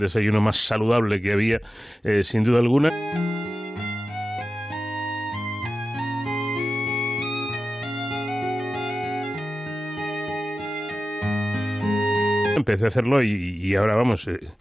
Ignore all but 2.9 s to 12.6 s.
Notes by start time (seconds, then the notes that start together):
Already playing: D#3 G#3 D#4 G#4 G#5
3.12 F3 F5
3.45 F#3
3.76 G#2 F5
4.07 C4 F#5
4.38 C5 G#5
4.70 D#4 A#5
5.32 G#2 C6
5.62 A#2 G#5
5.94 C#4
5.99 A#5
6.26 G#4 C6
6.55 F4 C#6
6.86 G#4
7.18 C#4
7.22 D#6
7.48 A#2
7.53 D#5
7.81 C#4 F5
8.11 G#4
8.28 F#5
8.42 F#4
8.59 D#5
8.73 G#4 F5
8.90 F#5
9.03 C#4
9.23 F5
9.34 D#3
9.38 D#5
9.66 D#4
9.97 G#4
10.28 G#4
10.59 G#4 F5
10.89 D#4 D#5
11.22 G#2
11.54 C4
11.82 G#3 A#5
12.15 C4
12.45 C5 G#5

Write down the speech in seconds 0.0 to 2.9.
desayuno más saludable que había, eh, sin duda alguna.